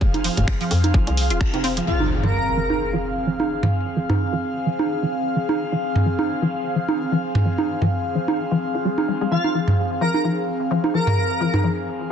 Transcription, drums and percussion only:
0.01 kick
0.14 closed hi-hat, high conga
0.24 open hi-hat
0.37 closed hi-hat, mid tom
0.48 finger snap, kick
0.61 open hi-hat
0.71 open hi-hat
0.84 closed hi-hat, high conga
0.94 kick
1.07 closed hi-hat
1.17 open hi-hat
1.30 closed hi-hat
1.41 finger snap, kick
1.54 closed hi-hat, high conga
1.64 open hi-hat
1.77 closed hi-hat
2.00 high conga
2.23 mid tom
2.70 high conga
3.40 high conga
3.63 mid tom
4.10 mid tom, high conga
4.79 high conga
5.49 high conga
5.96 mid tom
6.19 high conga
6.89 high conga
7.35 mid tom
7.58 high conga
7.82 mid tom
8.28 high conga
8.98 high conga
9.44 high conga
9.68 mid tom
10.14 high conga
10.84 high conga
11.07 mid tom
11.54 mid tom, high conga

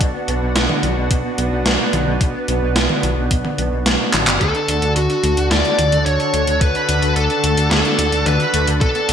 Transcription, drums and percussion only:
0.01 kick, closed hi-hat
0.28 closed hi-hat
0.56 snare, closed hi-hat
0.69 mid tom
0.83 closed hi-hat
1.11 kick, closed hi-hat
1.38 closed hi-hat
1.66 snare, closed hi-hat
1.93 closed hi-hat, mid tom
2.21 kick, closed hi-hat
2.48 closed hi-hat
2.76 snare, closed hi-hat
2.90 mid tom
3.03 closed hi-hat
3.31 kick, closed hi-hat
3.45 mid tom
3.58 closed hi-hat
3.86 snare, closed hi-hat
4.13 clap, closed hi-hat, mid tom
4.27 clap
4.41 kick, closed hi-hat
4.55 closed hi-hat
4.68 closed hi-hat
4.82 closed hi-hat
4.96 closed hi-hat
5.10 closed hi-hat
5.23 closed hi-hat
5.37 closed hi-hat
5.51 snare, closed hi-hat
5.65 closed hi-hat
5.79 closed hi-hat, mid tom
5.92 closed hi-hat
6.06 closed hi-hat
6.20 closed hi-hat
6.34 closed hi-hat
6.47 closed hi-hat
6.61 kick, closed hi-hat
6.75 closed hi-hat
6.89 closed hi-hat
7.02 closed hi-hat
7.16 closed hi-hat
7.30 closed hi-hat
7.44 closed hi-hat
7.57 closed hi-hat
7.71 snare, closed hi-hat
7.85 closed hi-hat
7.99 closed hi-hat
8.12 closed hi-hat
8.26 closed hi-hat, mid tom
8.40 closed hi-hat
8.54 closed hi-hat
8.67 closed hi-hat
8.81 kick, closed hi-hat
8.95 closed hi-hat
9.09 closed hi-hat

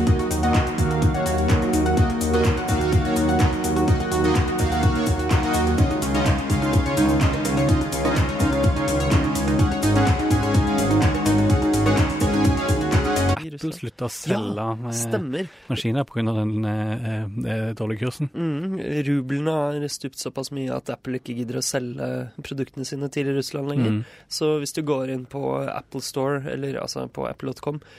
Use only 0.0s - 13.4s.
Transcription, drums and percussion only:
0.07 kick, closed hi-hat, cabasa
0.19 cross-stick, closed hi-hat, cabasa
0.31 open hi-hat, cabasa
0.43 closed hi-hat, cabasa
0.54 kick, clap, closed hi-hat, cabasa
0.67 closed hi-hat, cabasa
0.78 kick, open hi-hat, cabasa
0.91 cross-stick, closed hi-hat, cabasa
1.02 kick, closed hi-hat, cabasa
1.14 closed hi-hat, cabasa
1.26 open hi-hat, cabasa
1.38 closed hi-hat, cabasa
1.49 kick, clap, closed hi-hat, cabasa
1.62 closed hi-hat, cabasa
1.73 open hi-hat, cabasa
1.85 cross-stick, closed hi-hat, cabasa
1.97 kick, closed hi-hat, cabasa
2.10 cross-stick, closed hi-hat, cabasa
2.21 open hi-hat, cabasa
2.34 closed hi-hat, cabasa
2.44 kick, clap, closed hi-hat, cabasa
2.57 closed hi-hat, cabasa
2.68 kick, open hi-hat, cabasa
2.81 cross-stick, closed hi-hat, cabasa
2.92 kick, closed hi-hat, cabasa
3.05 closed hi-hat, cabasa
3.16 open hi-hat, cabasa
3.29 closed hi-hat, cabasa
3.39 kick, clap, closed hi-hat, cabasa
3.53 closed hi-hat, cabasa
3.64 open hi-hat, cabasa
3.76 cross-stick, closed hi-hat, cabasa
3.88 kick, closed hi-hat, cabasa
4.00 cross-stick, closed hi-hat, cabasa
4.12 open hi-hat, cabasa
4.24 closed hi-hat, cabasa
4.35 kick, clap, closed hi-hat, cabasa
4.48 closed hi-hat, cabasa
4.59 kick, open hi-hat, cabasa
4.72 cross-stick, closed hi-hat, cabasa
4.83 kick, closed hi-hat, cabasa
4.95 closed hi-hat, cabasa
5.06 kick, open hi-hat, cabasa
5.19 closed hi-hat, cabasa
5.31 kick, clap, closed hi-hat, cabasa
5.43 closed hi-hat, cabasa
5.54 open hi-hat, cabasa
5.67 cross-stick, closed hi-hat, cabasa
5.78 kick, closed hi-hat, ride, high conga, cabasa
5.91 cross-stick, closed hi-hat, cabasa
6.02 open hi-hat, ride, cabasa
6.14 closed hi-hat, high conga, cabasa
6.26 kick, clap, closed hi-hat, ride, low conga, cabasa
6.38 closed hi-hat, cabasa
6.50 kick, open hi-hat, ride, high conga, cabasa
6.62 cross-stick, closed hi-hat, cabasa
6.73 kick, closed hi-hat, ride, cabasa
6.86 closed hi-hat, cabasa
6.97 open hi-hat, ride, high conga, low conga, cabasa
7.09 closed hi-hat, cabasa
7.21 kick, clap, closed hi-hat, ride, cabasa
7.33 cross-stick, closed hi-hat, high conga, cabasa
7.45 cross-stick, open hi-hat, ride, low conga, cabasa
7.57 cross-stick, closed hi-hat, cabasa
7.68 kick, closed hi-hat, ride, high conga, cabasa
7.81 cross-stick, closed hi-hat, cabasa
7.92 open hi-hat, ride, cabasa
8.05 cross-stick, closed hi-hat, high conga, cabasa
8.16 kick, clap, closed hi-hat, ride, low conga, cabasa
8.28 closed hi-hat, cabasa
8.40 kick, cross-stick, open hi-hat, ride, high conga, cabasa
8.52 cross-stick, closed hi-hat, cabasa
8.63 kick, closed hi-hat, ride, cabasa
8.76 closed hi-hat, cabasa
8.88 open hi-hat, ride, high conga, cabasa
9.00 closed hi-hat, cabasa
9.11 kick, clap, closed hi-hat, ride, cabasa
9.24 closed hi-hat, high conga, cabasa
9.35 open hi-hat, ride, cabasa
9.48 cross-stick, closed hi-hat, cabasa
9.59 kick, closed hi-hat, ride, high conga, cabasa
9.72 cross-stick, closed hi-hat, cabasa
9.82 open hi-hat, ride, cabasa
9.95 closed hi-hat, high conga, cabasa
10.07 kick, clap, closed hi-hat, ride, low conga, cabasa
10.19 closed hi-hat, cabasa
10.31 kick, open hi-hat, ride, high conga, cabasa
10.43 cross-stick, closed hi-hat, cabasa
10.54 kick, closed hi-hat, ride, cabasa
10.67 closed hi-hat, cabasa
10.78 open hi-hat, ride, high conga, low conga, cabasa
10.91 closed hi-hat, cabasa
11.02 kick, clap, closed hi-hat, ride, cabasa
11.14 cross-stick, closed hi-hat, high conga, cabasa
11.26 cross-stick, open hi-hat, ride, low conga, cabasa
11.38 cross-stick, closed hi-hat, cabasa
11.50 kick, closed hi-hat, ride, high conga, cabasa
11.62 cross-stick, closed hi-hat, cabasa
11.74 open hi-hat, ride, cabasa
11.86 cross-stick, closed hi-hat, high conga, cabasa
11.97 kick, clap, closed hi-hat, ride, low conga, cabasa
12.09 open hi-hat, cabasa
12.20 kick, cross-stick, open hi-hat, ride, high conga, cabasa
12.33 cross-stick, closed hi-hat, cabasa
12.44 kick, closed hi-hat, ride, cabasa
12.57 closed hi-hat, cabasa
12.69 kick, open hi-hat, ride, high conga, cabasa
12.80 closed hi-hat, cabasa
12.92 kick, clap, closed hi-hat, ride, cabasa
13.04 closed hi-hat, high conga, cabasa
13.16 open hi-hat, ride, cabasa
13.28 cross-stick, closed hi-hat, cabasa

